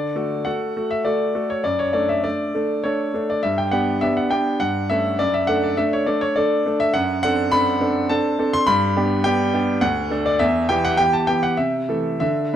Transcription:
grand piano
Already playing: D3 D5
0.15 A3 F#4 A4
0.45 A3 F#4 A4 F#5
0.76 A3 F#4 A4
0.91 E5
1.05 A3 F#4 A4 D5
1.35 A3 F#4 A4
1.50 C#5
1.64 F#2 D5
1.79 C#5
1.93 A3 D4 A4 D5
2.09 E5
2.24 A3 D4 A4 D5
2.55 A3 D4 A4
2.84 A3 D4 A4 C#5
3.14 A3 D4 A4
3.30 D5
3.43 G2 E5
3.58 G5
3.71 B3 D4 G4 F#5
4.01 B3 D4 G4 E5
4.17 F#5
4.31 B3 D4 G4 G5
4.60 G2 F#5
4.90 A3 C#4 A4 E5
5.19 F#2 D5
5.34 E5
5.47 A3 D4 A4 F#5
5.64 D5
5.77 A3 D4 A4 E5
5.93 C#5
6.06 A3 D4 A4 D5
6.21 C#5
6.36 A3 D4 A4 D5
6.66 A3 D4 A4
6.80 E5
6.94 F#2 F#5
7.23 C4 D4 A4 F#5
7.52 C4 D4 A4 B5
7.81 C4 D4 A4
8.09 C4 D4 A4 A5
8.39 C4 D4 A4
8.53 C6
8.67 G2 B5
8.96 B3 D4 G4
9.24 B3 D4 G4 G5
9.53 B3 D4 G4
9.81 D2 F#5
10.10 A3 D4 A4
10.26 D5
10.39 E2 E5
10.69 E3 B3 G4 G5
10.85 F#5
10.97 E3 B3 G4 G5
11.13 A5
11.27 E3 B3 G4 G5
11.43 F#5
11.57 C3 E5
11.89 E3 A3 A4
12.20 D3 E5

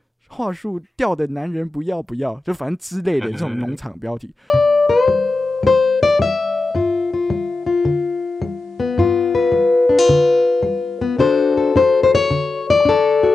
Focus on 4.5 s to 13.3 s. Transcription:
steel-string acoustic guitar
Already playing: D5
4.53 C3
4.89 C5
5.08 G3
5.63 G3 C5
6.03 D5
6.19 G3 E5
6.75 G2 F4
7.13 F4
7.30 G3
7.66 F4
7.85 D3
8.42 G3
8.80 B3
8.98 G2 F4
9.35 B4
9.52 G3
9.89 D4
9.99 F4
10.09 D3
10.63 G3
11.02 B3
11.19 D3 D4 F#4 A4 C5
11.57 A4
11.76 D4 C5
12.03 C5
12.15 C#5
12.31 D3
12.70 D5
12.85 D4 A4
13.23 F#4

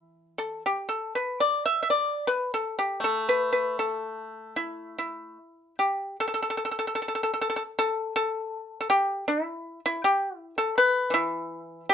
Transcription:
pipa
Already playing: E3
0.38 A4
0.66 G4
0.89 A4
1.15 B4
1.40 D5
1.66 E5
1.83 E5
1.90 D5
2.27 B4
2.54 A4
2.79 G4
3.00 A3 A4
3.29 B4
3.53 B4
3.79 A4
4.56 E4
4.98 E4
5.79 G4
6.20 A4
6.28 A4
6.34 A4
6.42 A4
6.50 A4
6.57 A4
6.65 A4
6.71 A4
6.79 A4
6.87 A4
6.95 A4
7.02 A4
7.08 A4
7.15 A4
7.23 A4
7.34 A4
7.41 A4
7.50 A4
7.56 A4
7.79 A4
8.16 A4
8.81 A4
8.90 G4
9.28 E4
9.86 E4
10.04 G4
10.38 E4
10.58 A4
10.78 B4
11.10 E3 E4
11.89 G4

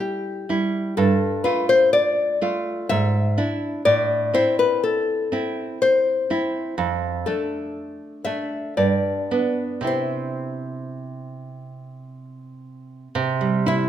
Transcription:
nylon-string guitar
Already playing: G3 E4
0.00 G4
0.49 G3 E4
0.97 G2 A4
1.44 A3 F4 B4
1.69 C5
1.93 D5
2.42 A3 F4
2.89 G#2 E5
3.38 D4 E4
3.85 A2 D5
4.34 C4 E4 C5
4.59 B4
4.84 A4
5.32 C4 E4
5.82 C5
6.30 C4 E4
6.78 F2
7.26 A3 D4 A4
8.25 A3 D4 E5
8.77 G2 D5
9.31 B3 D4
9.81 C3 C4 E4
9.87 C5
13.15 C3
13.41 G3
13.66 E4

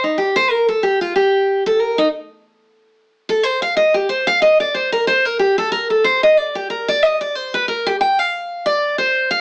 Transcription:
steel-string acoustic guitar
0.04 D#4
0.18 G4
0.36 C5
0.51 A#4
0.69 A4
0.83 G4
1.01 F4
1.16 G4
1.66 A4
1.80 A#4
1.98 D#4
3.29 A4
3.43 C5
3.62 F5
3.77 D#5
3.94 G4
4.09 C5
4.27 F5
4.42 D#5
4.60 D5
4.74 C5
4.92 A#4
5.07 C5
5.25 A#4
5.39 G4
5.58 A4
5.72 A#4
5.90 A4
6.04 C5
6.23 D#5
6.37 D5
6.55 G4
6.70 A#4
6.88 D5
7.03 D#5
7.21 D5
7.35 C5
7.54 B4
7.68 A#4
7.86 G4
8.01 G5
8.19 F5
8.66 D5
8.98 C5
9.31 F5

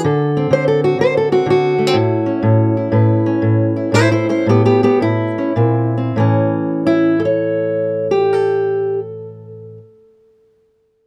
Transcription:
steel-string acoustic guitar
0.04 D3 A4
0.37 C4
0.51 D3 C5
0.68 A4
0.84 F#4
0.99 D3 C5
1.17 A4
1.32 C4 F#4
1.46 D3
1.50 F#4
1.79 A3
1.87 C4
1.93 A2 E4
2.26 C#4
2.43 A2
2.77 E4
2.92 A2 B4
3.26 C#4
3.42 A2
3.76 E4
3.92 A2 E4 C5
4.11 E4 C5
4.29 C#4 E4 C5
4.46 A2 B3 G4
4.65 B3 G4
4.83 B3 G4
5.00 A2 E4
5.38 C#4
5.56 A#2 C4
5.98 C4
6.16 A2 E3 C#4
6.87 E4
7.20 A4
7.25 C#5
8.11 G4
8.33 A4

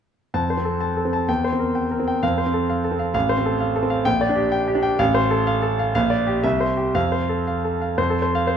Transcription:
grand piano
0.34 F2 A5
0.50 C5
0.57 C4
0.65 A4
0.81 A5
0.97 A4
1.05 C4
1.13 A5
1.28 E2 G5
1.44 C5
1.52 C4
1.59 A#4
1.75 G5
1.91 A#4
2.00 C4
2.08 G5
2.23 F2 F5
2.38 C5
2.46 C4
2.54 A4
2.70 F5
2.84 A4
2.91 C4
2.99 F5
3.14 A1 F5
3.29 C5
3.38 C4
3.46 A4
3.60 F5
3.76 A4
3.83 C4
3.90 F5
4.05 A#1 G5
4.21 D5
4.29 D4
4.36 G4
4.52 G5
4.68 G4
4.75 D4
4.83 G5
4.99 A1 F5
5.14 C5
5.31 A4
5.47 F5
5.62 A4
5.79 F5
5.95 A#1 F5
6.10 D5
6.27 G4
6.43 C2 E5
6.60 C5
6.77 G4
6.95 F2 F5
7.12 C5
7.29 A4
7.47 F5
7.64 A4
7.82 F5
7.98 F2 C5
8.10 A4
8.22 C5
8.35 F5
8.47 C5

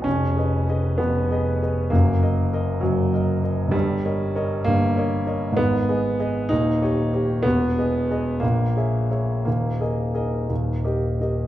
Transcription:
grand piano
0.02 F2 C#4
0.07 F1
0.37 G#4 B4 D#5
0.68 G#4 B4 D#5
0.98 F1 F2 B3
1.31 G#4 B4 D#5
1.62 G#4 B4 D#5
1.90 F#1 F#2 A#3
2.23 A#4 D#5
2.53 A#4 D#5
2.81 F#1 F#2 F#3
3.14 A#4 D#5
3.44 A#4 D#5
3.68 G1 G3
3.73 G2
4.05 A#4 C#5 D#5
4.35 A#4 C#5 D#5
4.64 G1 G2 A#3
4.97 A#4 C#5 D#5
5.27 A#4 C#5 D#5
5.52 G#2
5.57 G#1 B3
5.89 G#4 B4 D#5
6.19 G#4 B4 D#5
6.49 D#1 D#2 D#4
6.82 G4 C#5 D#5
7.14 G4 C#5 D#5
7.43 E1 E2 B3
7.78 G#4 B4 D#5
8.11 G#4 B4 D#5
8.40 A#1 A#2 A#3
8.77 G#4 C#5 E5
9.10 G#4 C#5 E5
9.45 D#1 D#2 A#3
9.80 G#4 A#4 D#5
10.14 G#4 A#4 D#5
10.49 D#1 D#2
10.85 G4 A#4 D#5
11.21 G4 A#4 D#5

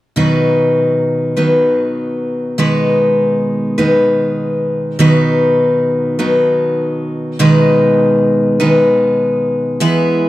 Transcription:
steel-string acoustic guitar
0.16 B2 D#3 F#3 B3 D#4 B4
1.37 B2 D#3 F#3 B3 D#4 B4
2.58 B2 D#3 G#3 B3 D#4 B4
3.78 B2 D#3 G#3 B3 D#4 B4
4.99 B2 D#3 F#3 B3 D#4 B4
6.19 B2 D#3 F#3 B3 D#4 B4
7.39 B2 D#3 G#3 B3 D#4 B4
8.60 B2 D#3 G#3 B3 D#4 B4
9.80 E3 G#3 B3 E4 B4

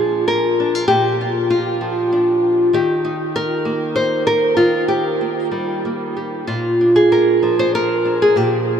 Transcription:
nylon-string guitar
Already playing: A#2 F3 D4 G#4
0.28 A#4
0.60 D4
0.75 F4
0.88 A#2 G4
1.21 F4
1.50 F4
1.81 F3
2.12 D4
2.73 D#3 G4
3.05 D#4
3.36 A#4
3.65 A#3
3.96 C5
4.27 A#4
4.57 D#3 F4
4.88 G4
5.21 A#3
5.51 G3
5.85 A#3
6.17 G4
6.47 A#2 F4
6.81 D4
6.96 G#4
7.12 A#4
7.43 F3
7.59 C5
7.75 A#4
8.05 D4
8.22 G#4
8.36 A#2 G4

